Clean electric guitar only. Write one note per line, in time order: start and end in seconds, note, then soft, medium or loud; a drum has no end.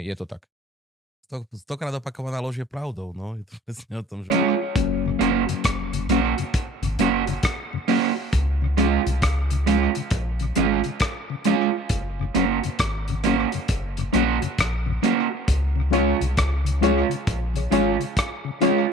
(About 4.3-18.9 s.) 4.30 4.53 G#3 medium
4.30 4.54 C#4 loud
4.30 4.54 F4 loud
5.19 5.42 A#3 medium
5.19 5.43 C#4 medium
5.19 5.43 F#4 medium
6.10 6.32 A#3 medium
6.10 6.33 C#4 medium
6.10 6.33 F#4 loud
6.99 7.22 A#3 medium
6.99 7.22 C#4 medium
6.99 7.23 F#4 loud
7.28 muted clean electric guitar stroke soft
7.88 8.11 A#3 medium
7.88 8.11 C#4 medium
7.88 8.12 F#4 medium
8.77 9.00 G#3 medium
8.77 9.01 C#4 loud
8.77 9.01 F4 medium
9.66 9.89 G#3 medium
9.66 9.90 C#4 medium
9.66 9.90 F4 medium
10.56 10.79 G#3 medium
10.56 10.80 C#4 medium
10.56 10.80 F4 medium
11.45 11.68 G#3 medium
11.45 11.69 C#4 loud
11.45 11.69 F4 loud
12.34 12.58 A#3 medium
12.34 12.58 C#4 medium
12.34 12.58 F#4 medium
13.24 13.47 A#3 medium
13.24 13.48 C#4 loud
13.24 13.48 F#4 medium
14.13 14.36 A#3 medium
14.13 14.37 C#4 loud
14.13 14.37 F#4 loud
15.03 15.26 A#3 medium
15.03 15.27 C#4 medium
15.03 15.27 F#4 medium
15.93 16.16 G#3 medium
15.93 16.16 C#4 loud
15.93 16.17 F4 medium
16.82 17.05 G#3 medium
16.82 17.06 C#4 medium
16.82 17.06 F4 loud
17.71 17.95 G#3 medium
17.71 17.95 C#4 loud
17.71 17.96 F4 medium
18.62 18.84 G#3 medium
18.62 18.85 C#4 medium
18.62 18.85 F4 medium